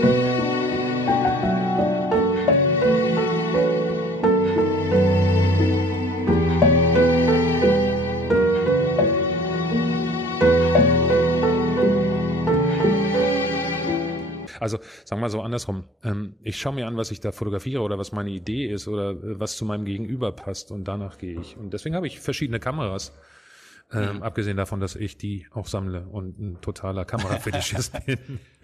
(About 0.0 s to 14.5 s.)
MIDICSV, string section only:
0, 0, Header, 1, 2, 480
1, 0, Start_track
1, 0, Key_signature, 2, "minor"
1, 0, Tempo, 696056
1, 24, Time_signature, 3, 2, 24, 8
1, 3384, Tempo, 681818
1, 6264, Tempo, 702576
1, 7704, Tempo, 684932
1, 10061, End_track
2, 0, Start_track
2, 0, Title_t, "String section"
2, 0, Program_c, 0, 48
2, 0, Note_on_c, 0, 66, 89
2, 25, Note_on_c, 0, 50, 69
2, 25, Note_on_c, 0, 59, 66
2, 1436, Note_off_c, 0, 66, 0
2, 1451, Note_off_c, 0, 50, 0
2, 1451, Note_off_c, 0, 59, 0
2, 1457, Note_on_c, 0, 52, 73
2, 1457, Note_on_c, 0, 66, 86
2, 1458, Note_on_c, 0, 57, 69
2, 2890, Note_off_c, 0, 52, 0
2, 2891, Note_off_c, 0, 57, 0
2, 2891, Note_off_c, 0, 66, 0
2, 2897, Note_on_c, 0, 59, 75
2, 2898, Note_on_c, 0, 69, 86
2, 2899, Note_on_c, 0, 51, 72
2, 2905, Note_on_c, 0, 42, 80
2, 4329, Note_off_c, 0, 69, 0
2, 4330, Note_off_c, 0, 51, 0
2, 4333, Note_off_c, 0, 42, 0
2, 4340, Note_on_c, 0, 67, 89
2, 4349, Note_on_c, 0, 52, 81
2, 5748, Note_off_c, 0, 59, 0
2, 5763, Note_off_c, 0, 67, 0
2, 5768, Note_off_c, 0, 52, 0
2, 5781, Note_on_c, 0, 46, 74
2, 5785, Note_on_c, 0, 66, 87
2, 5789, Note_on_c, 0, 52, 72
2, 7214, Note_off_c, 0, 46, 0
2, 7242, Note_on_c, 0, 55, 62
2, 8646, Note_off_c, 0, 66, 0
2, 8665, Note_off_c, 0, 55, 0
2, 8669, Note_on_c, 0, 61, 71
2, 8670, Note_on_c, 0, 67, 96
2, 10061, Note_off_c, 0, 52, 0
2, 10061, Note_off_c, 0, 61, 0
2, 10061, Note_off_c, 0, 67, 0
2, 10061, End_track
0, 0, End_of_file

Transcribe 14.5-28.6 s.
Also sagen wir so andersrum. Ähm, ich schaue mir an, was ich da fotografiere oder was meine Idee ist oder äh, was zu meinem Gegenüber passt und danach gehe ich. Und deswegen habe ich verschiedene Kameras. Ähm, mhm. Abgesehen davon, dass ich die auch sammle und ein totaler Kamerafetischist bin.